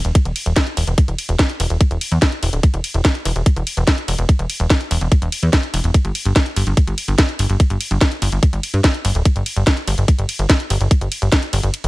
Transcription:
0.05 analog synth bass E1, closed hi-hat
0.15 kick, closed hi-hat, ride
0.25 analog synth bass E1, closed hi-hat
0.36 open hi-hat, ride
0.46 analog synth bass E1, closed hi-hat
0.56 kick, snare, closed hi-hat, ride
0.67 closed hi-hat
0.77 analog synth bass E1, open hi-hat, ride
0.87 analog synth bass E1, closed hi-hat
0.98 kick, closed hi-hat, ride
1.08 analog synth bass E1, closed hi-hat
1.19 open hi-hat, ride
1.29 analog synth bass E1, closed hi-hat
1.39 kick, snare, closed hi-hat, ride
1.50 closed hi-hat
1.60 analog synth bass E1, open hi-hat, ride
1.70 analog synth bass E1, closed hi-hat
1.81 kick, closed hi-hat, ride
1.91 analog synth bass E1, closed hi-hat
2.01 open hi-hat, ride
2.12 analog synth bass E2, closed hi-hat
2.22 kick, snare, closed hi-hat, ride
2.32 closed hi-hat
2.43 analog synth bass E1, open hi-hat, ride
2.53 analog synth bass D1, closed hi-hat
2.63 kick, closed hi-hat, ride
2.74 analog synth bass E1, closed hi-hat
2.84 open hi-hat, ride
2.94 analog synth bass E1, closed hi-hat
3.05 kick, snare, closed hi-hat, ride
3.15 closed hi-hat
3.25 analog synth bass E1, open hi-hat, ride
3.36 analog synth bass E1, closed hi-hat
3.46 kick, closed hi-hat, ride
3.56 analog synth bass E1, closed hi-hat
3.67 open hi-hat, ride
3.77 analog synth bass E1, closed hi-hat
3.87 kick, snare, closed hi-hat, ride
3.98 closed hi-hat
4.08 analog synth bass E1, open hi-hat, ride
4.19 analog synth bass E1, closed hi-hat
4.29 kick, closed hi-hat, ride
4.39 analog synth bass E1, closed hi-hat
4.50 open hi-hat, ride
4.60 analog synth bass E1, closed hi-hat
4.70 kick, snare, closed hi-hat, ride
4.81 closed hi-hat
4.91 analog synth bass E1, open hi-hat, ride
5.01 analog synth bass E1, closed hi-hat
5.12 kick, closed hi-hat, ride
5.22 analog synth bass E1, closed hi-hat
5.32 open hi-hat, ride
5.43 analog synth bass E2, closed hi-hat
5.53 kick, snare, closed hi-hat, ride
5.63 closed hi-hat
5.74 analog synth bass E1, open hi-hat, ride
5.84 analog synth bass E1, closed hi-hat
5.94 kick, closed hi-hat, ride
6.05 analog synth bass G1, closed hi-hat
6.15 open hi-hat, ride
6.25 analog synth bass G1, closed hi-hat
6.36 kick, snare, closed hi-hat, ride
6.46 closed hi-hat
6.56 analog synth bass G1, open hi-hat, ride
6.67 analog synth bass G1, closed hi-hat
6.77 kick, closed hi-hat, ride
6.87 analog synth bass G1, closed hi-hat
6.98 open hi-hat, ride
7.08 analog synth bass G1, closed hi-hat
7.18 kick, snare, closed hi-hat, ride
7.29 closed hi-hat
7.39 analog synth bass G1, open hi-hat, ride
7.50 analog synth bass G1, closed hi-hat
7.60 kick, closed hi-hat, ride
7.70 analog synth bass G1, closed hi-hat
7.81 open hi-hat, ride
7.91 analog synth bass G1, closed hi-hat
8.01 kick, snare, closed hi-hat, ride
8.12 closed hi-hat
8.22 analog synth bass G1, open hi-hat, ride
8.32 analog synth bass G1, closed hi-hat
8.43 kick, closed hi-hat, ride
8.53 analog synth bass G1, closed hi-hat
8.63 open hi-hat, ride
8.74 analog synth bass G2, closed hi-hat
8.84 kick, snare, closed hi-hat, ride
8.94 closed hi-hat
9.05 analog synth bass G1, open hi-hat, ride
9.15 analog synth bass D1, closed hi-hat
9.25 kick, closed hi-hat, ride
9.36 analog synth bass G1, closed hi-hat
9.46 open hi-hat, ride
9.56 analog synth bass G1, closed hi-hat
9.67 kick, snare, closed hi-hat, ride
9.77 closed hi-hat
9.88 analog synth bass G1, open hi-hat, ride
9.98 analog synth bass G1, closed hi-hat
10.08 kick, closed hi-hat, ride
10.19 analog synth bass G1, closed hi-hat
10.29 open hi-hat, ride
10.39 analog synth bass G1, closed hi-hat
10.50 kick, snare, closed hi-hat, ride
10.60 closed hi-hat
10.70 analog synth bass G1, open hi-hat, ride
10.81 analog synth bass G1, closed hi-hat
10.91 kick, closed hi-hat, ride
11.01 analog synth bass G1, closed hi-hat
11.12 open hi-hat, ride
11.22 analog synth bass G1, closed hi-hat
11.32 kick, snare, closed hi-hat, ride
11.43 closed hi-hat
11.53 analog synth bass G1, open hi-hat, ride
11.63 analog synth bass G1, closed hi-hat
11.74 closed hi-hat, ride
11.84 analog synth bass G1, closed hi-hat

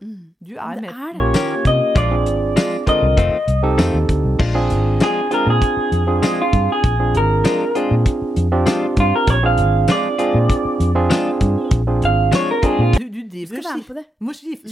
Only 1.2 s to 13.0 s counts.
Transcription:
Already playing: fingered electric bass A#1, clean electric guitar C#5
1.20 tine electric piano A#3 C#4 F4 G4
1.34 clean electric guitar D#3 A#3 C#4 G4, snare, closed hi-hat, tambourine
1.65 fingered electric bass C3, clean electric guitar D#5, kick, closed hi-hat
1.95 fingered electric bass A#1, clean electric guitar F3 G#3 D4 F4 D5, kick, closed hi-hat
2.11 tine electric piano C4 D4 F4 G#4
2.26 fingered electric bass G#1, closed hi-hat
2.56 clean electric guitar F3 G#3 D4 F4, snare, closed hi-hat, tambourine
2.87 tine electric piano D3 C4 F4 A#4, clean electric guitar G#3 D4 F4 D#5, kick, closed hi-hat
3.02 fingered electric bass C2
3.17 fingered electric bass F1, clean electric guitar D#3 A3 C4 F4, kick, closed hi-hat
3.48 fingered electric bass C2, closed hi-hat
3.63 tine electric piano C4 D#4 G4 A4
3.78 fingered electric bass F2, clean electric guitar D#3 A3 C4 F4, snare, closed hi-hat, tambourine
3.94 fingered electric bass D#2
4.09 fingered electric bass D2, kick, closed hi-hat
4.25 fingered electric bass C2
4.39 fingered electric bass A#1, clean electric guitar F3 G#3 D4 F4, kick, crash
4.54 tine electric piano C4 D4 F4 G#4
4.70 fingered electric bass G#1, closed hi-hat
5.00 clean electric guitar F3 G#3 D4 F4 G#4, snare, closed hi-hat, tambourine
5.31 clean electric guitar G#3 D4 F4 A#4, tine electric piano C4 D4 F4 G#4, closed hi-hat
5.47 fingered electric bass A#2, clean electric guitar G#4
5.62 kick, closed hi-hat
5.77 muted fingered electric bass stroke
5.92 fingered electric bass F2, closed hi-hat
6.07 tine electric piano C4 D4 F4 G#4
6.23 clean electric guitar F3 G#3 D4 F4, snare, closed hi-hat, tambourine
6.42 clean electric guitar F4
6.53 fingered electric bass G2, kick, closed hi-hat
6.72 clean electric guitar G#4
6.84 fingered electric bass A#1, kick, closed hi-hat
6.99 tine electric piano C4 D4 F4 G#4
7.14 fingered electric bass G#1, clean electric guitar A#4, closed hi-hat
7.44 clean electric guitar F3 G#3 D4 F4, snare, closed hi-hat, tambourine
7.75 clean electric guitar G#3 D4 F4, tine electric piano C4 D4 F4 G#4, closed hi-hat
7.91 fingered electric bass A#2
8.06 kick, closed hi-hat
8.22 muted fingered electric bass stroke
8.36 fingered electric bass F2, closed hi-hat
8.52 tine electric piano C4 D4 F4 G4
8.66 clean electric guitar F3 G#3 D4 F4, snare, closed hi-hat, tambourine
8.97 fingered electric bass G2, clean electric guitar F4, kick, closed hi-hat
9.16 clean electric guitar A#4
9.27 fingered electric bass A#1, clean electric guitar C#5, kick, closed hi-hat
9.43 tine electric piano C4 D4 F4 G#4, clean electric guitar F5
9.58 fingered electric bass G#1, closed hi-hat
9.88 clean electric guitar F3 G#3 D4 F4 D5, snare, closed hi-hat, tambourine
10.18 clean electric guitar G#3 D4 F4, tine electric piano C4 D4 F4 G#4, closed hi-hat
10.34 fingered electric bass A#2
10.50 kick, closed hi-hat
10.65 muted fingered electric bass stroke
10.80 fingered electric bass F2, closed hi-hat
10.95 tine electric piano C4 D4 F4 G#4
11.10 clean electric guitar F3 G#3 D4 F4, snare, closed hi-hat, tambourine
11.41 fingered electric bass G2, kick, closed hi-hat
11.71 fingered electric bass A#1, kick, closed hi-hat
11.87 tine electric piano C4 D4 F4 G#4
12.02 fingered electric bass G#1, clean electric guitar F5, closed hi-hat
12.32 clean electric guitar F3 G#3 D4 F4 C#5, snare, closed hi-hat, tambourine
12.51 clean electric guitar A#4
12.62 clean electric guitar G#3 D4 F4 G#4, tine electric piano C4 D4 F4 G#4, kick, closed hi-hat
12.79 fingered electric bass A#2, clean electric guitar F4
12.93 kick, closed hi-hat

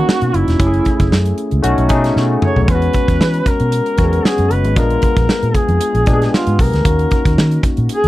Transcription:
Already playing: tine electric piano A#3 C#4 D#4 F#4, duduk F#4
0.09 snare
0.21 fingered electric bass B2, closed hi-hat
0.34 fingered electric bass F#1, duduk E4, closed hi-hat
0.48 fingered electric bass E1, snare, closed hi-hat
0.59 fingered electric bass F#1, tine electric piano A3 C#4 E4 G4, kick, closed hi-hat
0.67 tine electric piano G#4
0.74 closed hi-hat
0.85 kick, closed hi-hat
1.00 fingered electric bass F#1, kick, closed hi-hat
1.12 fingered electric bass F#2, snare
1.26 closed hi-hat
1.38 closed hi-hat
1.51 fingered electric bass C#2, closed hi-hat
1.63 fingered electric bass B1, tine electric piano A3 C#4 D#4 F#4, closed hi-hat
1.78 fingered electric bass B1, closed hi-hat
1.89 fingered electric bass B2, tine electric piano A3 C#4 D#4 G#4, kick, closed hi-hat
2.04 snare, closed hi-hat
2.16 fingered electric bass B2, snare
2.42 duduk C#5, mid tom
2.56 fingered electric bass B1, floor tom
2.63 tine electric piano G#3, duduk C#5
2.67 fingered electric bass E2, tine electric piano B3 C#4 F4, duduk B4, kick, closed hi-hat
2.75 tine electric piano F#4
2.82 closed hi-hat
2.93 kick, closed hi-hat
3.08 fingered electric bass E2, kick, closed hi-hat
3.21 fingered electric bass E3, snare
3.34 closed hi-hat
3.46 duduk A#4, kick, closed hi-hat
3.60 fingered electric bass B2, closed hi-hat
3.72 closed hi-hat
3.86 closed hi-hat
3.97 fingered electric bass E2, tine electric piano F#3 B3 C#4 F#4, kick, closed hi-hat
4.04 tine electric piano G#3
4.13 closed hi-hat
4.25 duduk G#4, snare
4.38 fingered electric bass F#2, closed hi-hat
4.51 fingered electric bass F#1, duduk B4, closed hi-hat
4.65 fingered electric bass G#1, closed hi-hat
4.76 fingered electric bass A#1, tine electric piano G#3 B3 D4 F4, duduk A#4, kick, closed hi-hat
4.90 closed hi-hat
5.02 kick, closed hi-hat
5.17 fingered electric bass A#1, kick, closed hi-hat
5.29 snare
5.42 fingered electric bass A#2, closed hi-hat
5.54 duduk G#4, kick, closed hi-hat
5.69 fingered electric bass F2, closed hi-hat
5.81 closed hi-hat
5.95 fingered electric bass A#1, closed hi-hat
6.06 fingered electric bass A#2, tine electric piano G#3 B3 D4 G4, kick, closed hi-hat
6.13 tine electric piano G#4
6.22 snare, closed hi-hat
6.34 duduk F4, snare
6.47 fingered electric bass G#2, closed hi-hat
6.59 fingered electric bass B1, duduk A#4, kick, open hi-hat
6.73 fingered electric bass D2, snare, closed hi-hat
6.84 fingered electric bass D#2, tine electric piano A#3 C#4 D#4 F#4, kick, closed hi-hat
6.99 closed hi-hat
7.11 kick, closed hi-hat
7.25 fingered electric bass D#2, kick, closed hi-hat
7.37 fingered electric bass D#3, snare
7.51 closed hi-hat
7.63 kick, closed hi-hat
7.77 fingered electric bass A#2, closed hi-hat
7.89 duduk G#4, closed hi-hat
8.04 fingered electric bass D#2, closed hi-hat

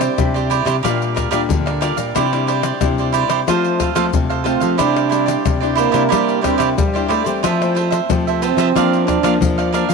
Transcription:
Already playing: nylon-string guitar C3 G3 D4 E4, trombone C4
0.00 cavaquinho G4 C5 D5, pandeiro, tamborim, shaker
0.18 nylon-string guitar C3 G3 D4 E4, pandeiro, tamborim, shaker, surdo
0.34 cavaquinho G4 C5 D5, pandeiro, shaker
0.50 cavaquinho E4 G4 C5 D5, pandeiro
0.65 nylon-string guitar C3, cavaquinho E4 G4 C5 D5, pandeiro, tamborim, shaker
0.83 nylon-string guitar A#2 G3 D4 F4, cavaquinho G4 A#4 D5 F5, pandeiro, tamborim, shaker, surdo
1.02 pandeiro, shaker
1.15 cavaquinho G4 A#4 D5 F5, pandeiro, tamborim, shaker, surdo
1.31 nylon-string guitar A#2 G3 D4 F4, cavaquinho G4 A#4 D5 F5, pandeiro, tamborim, shaker
1.49 nylon-string guitar A#2 D3, pandeiro, shaker, surdo
1.66 cavaquinho A#4 D5 F5, pandeiro, tamborim, shaker
1.81 nylon-string guitar G3 D4 F4, cavaquinho G4 A#4 D5 F5, pandeiro, tamborim, shaker
1.97 nylon-string guitar A#2, cavaquinho A#4 D5 F5, pandeiro, shaker
2.15 nylon-string guitar C3 G3 D4 E4, cavaquinho E4 G4 C5 D5, pandeiro, tamborim, shaker, surdo
2.32 nylon-string guitar G3 D4 E4, pandeiro, tamborim, shaker
2.47 cavaquinho E4 G4 C5 D5, pandeiro
2.63 cavaquinho G4 C5 D5, pandeiro, tamborim, shaker
2.81 nylon-string guitar C3 G3 D4 E4, pandeiro, tamborim, shaker, surdo
2.98 cavaquinho G4 C5 D5, pandeiro, shaker
3.12 cavaquinho E4 G4 C5 D5, pandeiro, shaker
3.29 nylon-string guitar C3, cavaquinho E4 G4 C5 D5, pandeiro, tamborim, shaker
3.47 nylon-string guitar F3 A3 C4 F4, cavaquinho F4 A4 C5 F5, pandeiro, tamborim, shaker, surdo
3.64 pandeiro, shaker
3.80 cavaquinho F4 A4 C5 F5, pandeiro, tamborim, shaker, surdo
3.95 nylon-string guitar F3 A3 C4 F4, cavaquinho F4 A4 C5 F5, pandeiro, tamborim, shaker
4.13 nylon-string guitar C3, pandeiro, shaker, surdo
4.29 cavaquinho A4 C5 F5, pandeiro, tamborim, shaker
4.44 nylon-string guitar A3 C4 F4, trombone C4, cavaquinho F4 A4 C5 F5, pandeiro, tamborim
4.60 nylon-string guitar F3, cavaquinho A4 C5 F5, pandeiro, shaker
4.78 nylon-string guitar C3 G3 D4 E4, trombone D4, cavaquinho E4 G4 C5 D5, pandeiro, tamborim, shaker, surdo
4.96 pandeiro, tamborim, shaker
5.09 nylon-string guitar G3 D4 E4, cavaquinho E4 G4 C5 D5, pandeiro, shaker
5.26 cavaquinho G4 C5 D5, pandeiro, tamborim, shaker
5.45 nylon-string guitar C3 G3, pandeiro, tamborim, shaker, surdo
5.60 nylon-string guitar G3 D4 E4, cavaquinho G4 C5 D5, pandeiro, shaker
5.75 trombone A#3, cavaquinho E4 G4 C5 D5, pandeiro, shaker
5.91 nylon-string guitar C3 G3 D4 E4, cavaquinho E4 G4 C5 D5, pandeiro, tamborim, shaker
6.09 nylon-string guitar C3 G3 D4 E4, cavaquinho E4 G4 C5 D5, pandeiro, tamborim, shaker, surdo
6.29 pandeiro, shaker
6.41 nylon-string guitar G3 D4 E4, trombone C4, cavaquinho E4 G4 C5 D5, pandeiro, tamborim, shaker, surdo
6.58 nylon-string guitar C3, cavaquinho E4 G4 C5 D5, pandeiro, tamborim, shaker
6.78 nylon-string guitar G3, pandeiro, shaker, surdo
6.93 nylon-string guitar G3 D4 E4, cavaquinho G4 C5 D5, pandeiro, tamborim, shaker
7.08 nylon-string guitar A3, cavaquinho E4 G4 C5 D5, pandeiro, tamborim
7.24 nylon-string guitar E3 G3 A3 C4, cavaquinho G4 C5 D5, pandeiro, shaker
7.43 nylon-string guitar F2 F3, cavaquinho F4 A4 C5 E5, pandeiro, tamborim, shaker, surdo
7.62 nylon-string guitar A3 C4, pandeiro, tamborim, shaker
7.75 cavaquinho F4 A4 C5 E5, pandeiro
7.90 cavaquinho A4 C5 E5, pandeiro, tamborim, shaker
8.09 nylon-string guitar C3 F3 A3 C4, pandeiro, tamborim, shaker, surdo
8.27 cavaquinho A4 C5 E5, pandeiro, shaker
8.42 trombone C4, cavaquinho F4 A4 C5 E5, pandeiro, shaker
8.57 nylon-string guitar F3, cavaquinho F4 A4 C5 E5, pandeiro, tamborim, shaker
8.75 nylon-string guitar F2 F3 A#3 D4, cavaquinho D4 A#4 D5 F5, pandeiro, tamborim, shaker, surdo
8.93 pandeiro, shaker
9.07 cavaquinho D4 A#4 D5 F5, trombone D4, pandeiro, tamborim, shaker, surdo
9.23 nylon-string guitar F3 A#3 D4, cavaquinho D4 A#4 D5 F5, pandeiro, tamborim, shaker
9.41 nylon-string guitar F2 F3, pandeiro, shaker, surdo
9.58 cavaquinho A#4 D5 F5, pandeiro, tamborim, shaker
9.72 nylon-string guitar F3 A#3 D4, cavaquinho D4 A#4 D5 F5, pandeiro, tamborim, shaker
9.89 nylon-string guitar F3, cavaquinho F5, pandeiro, shaker

